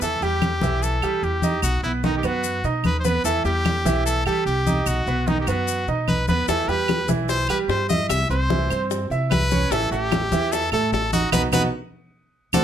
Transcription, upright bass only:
0.01 0.20 E2 medium
0.21 0.60 E2 medium
0.61 1.00 B1 medium
1.02 1.22 E3 medium
1.23 1.61 E2 medium
1.63 1.82 B1 medium
1.83 2.21 B1 medium
2.23 2.62 F#2 medium
2.64 2.83 B2 medium
2.83 3.22 D#2 medium
3.24 3.44 E2 medium
3.44 3.83 E2 medium
3.85 4.24 B1 medium
4.26 4.45 E3 medium
4.46 4.84 C2 medium
4.86 5.06 B1 medium
5.06 5.45 B1 medium
5.47 5.86 F#2 medium
5.88 6.07 B2 medium
6.08 6.26 B1 medium
6.28 6.46 D#2 medium
6.48 6.67 E2 medium
6.68 7.07 E2 medium
7.08 7.47 B1 medium
7.48 7.68 E3 medium
7.68 8.07 G2 medium
8.09 8.29 C2 medium
8.30 8.68 C2 medium
8.70 9.09 G2 medium
9.10 9.30 C3 medium
9.31 9.69 C2 medium
9.71 9.90 A1 medium
9.91 10.30 A1 medium
10.32 10.70 E2 medium
10.72 10.91 A2 medium
10.92 11.30 A1 medium
11.32 11.47 B1 medium
11.52 11.67 B1 medium
12.53 12.63 D2 medium

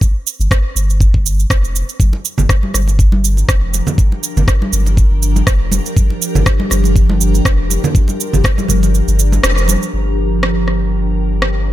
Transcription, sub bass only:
0.01 0.11 G1 loud
0.40 0.48 G1 medium
0.75 1.08 G1 loud
1.14 1.45 G1 loud
1.50 1.83 F1 medium
2.00 2.10 G1 loud
2.38 2.46 G1 medium
2.74 3.07 G1 medium
3.12 3.44 G1 loud
3.49 3.81 F1 medium
3.98 4.08 G1 loud
4.37 4.45 G1 medium
4.72 5.05 G1 medium
5.11 5.42 G1 medium
5.47 5.79 F1 medium
5.97 6.07 G1 loud
6.35 6.43 G1 medium
6.71 7.03 G1 medium
7.09 7.40 G1 loud
7.45 7.78 F1 medium
7.95 8.05 G1 loud
8.33 8.41 G1 medium
8.69 9.02 G1 medium
9.08 9.39 G1 loud
9.44 9.76 F1 medium
9.93 11.73 G1 medium

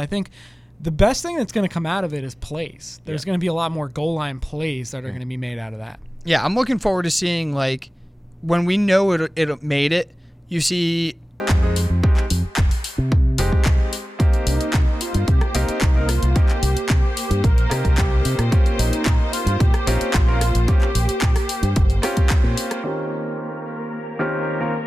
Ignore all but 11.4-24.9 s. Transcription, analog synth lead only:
14.47 15.03 D#4 medium
15.01 15.30 F4 medium
15.28 15.56 G4 medium
15.55 16.11 D#4 medium
16.09 16.37 F4 medium
16.36 16.89 G4 loud
16.90 17.45 G4 loud
17.44 17.99 A#4 loud
17.98 18.38 G4 medium
18.79 19.34 D#4 loud
19.33 19.61 F4 loud
19.60 19.87 G4 loud
19.87 19.99 D#4 medium
20.14 20.70 F4 loud
20.68 22.30 G4 loud

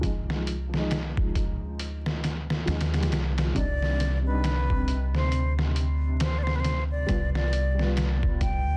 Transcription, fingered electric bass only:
0.03 1.62 C2 medium
1.62 2.67 D2 loud
2.68 3.12 D#2 medium
3.12 3.52 C2 medium
3.56 5.14 C2 medium
5.14 7.05 D2 loud
7.09 8.67 C2 medium
8.67 8.76 D2 loud

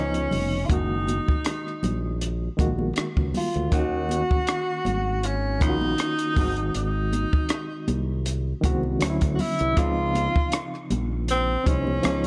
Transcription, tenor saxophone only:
0.00 0.66 C#4 loud
0.65 0.74 F4 medium
0.73 2.22 D#4 medium
3.37 3.76 F4 medium
3.74 5.27 F#4 loud
5.25 5.64 C#4 medium
5.62 6.75 D#4 loud
6.76 8.23 D#4 medium
9.35 9.42 F#4 medium
9.40 9.81 E4 medium
9.79 10.92 F4 loud
11.31 11.69 C4 loud
11.67 12.26 C#4 loud

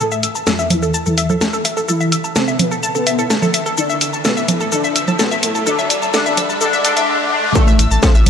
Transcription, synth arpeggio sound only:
0.12 0.20 E5 medium
0.23 0.35 E6 medium
0.35 0.44 A5 medium
0.47 0.56 A4 medium
0.59 0.68 E5 medium
0.82 0.93 A4 loud
0.94 1.03 A5 loud
1.06 1.11 A4 medium
1.18 1.29 E5 loud
1.30 1.41 A4 loud
1.41 1.47 A5 medium
1.53 1.59 A4 loud
1.65 1.74 E5 medium
1.77 1.87 A4 loud
1.88 1.98 A4 loud
2.01 2.09 E5 loud
2.12 2.24 E6 medium
2.24 2.33 A5 medium
2.36 2.45 A4 medium
2.48 2.57 E5 loud
2.71 2.82 A4 loud
2.83 2.92 A5 loud
2.95 3.00 A4 medium
3.07 3.18 E5 loud
3.19 3.30 A4 loud
3.30 3.36 A5 medium
3.42 3.48 A4 loud
3.54 3.63 E5 medium
3.66 3.76 A4 loud
3.77 3.87 A4 medium
3.90 3.98 E5 medium
4.01 4.13 E6 medium
4.13 4.22 A5 medium
4.25 4.34 A4 medium
4.37 4.46 E5 medium
4.61 4.70 A4 medium
4.72 4.81 A4 medium
4.84 4.93 E5 medium
4.96 5.07 E6 medium
5.08 5.17 A5 medium
5.19 5.29 A4 medium
5.31 5.40 E5 medium
5.55 5.65 A4 medium
5.66 5.76 A4 loud
5.79 5.87 E5 loud
5.90 6.02 E6 medium
6.02 6.11 A5 medium
6.14 6.23 A4 loud
6.26 6.35 E5 loud
6.37 6.49 E6 medium
6.49 6.58 A5 medium
6.61 6.70 A4 loud
6.73 6.82 E5 loud
6.85 6.94 A4 loud
6.97 7.06 E5 loud
7.55 7.65 A4 loud
7.55 7.65 A5 medium
7.68 7.76 E5 loud
7.68 7.76 E6 medium
7.79 7.91 E6 medium
7.91 8.00 A5 medium
7.91 8.00 A6 medium
8.03 8.12 A4 medium
8.03 8.12 A5 medium
8.15 8.24 E5 loud
8.15 8.24 E6 medium

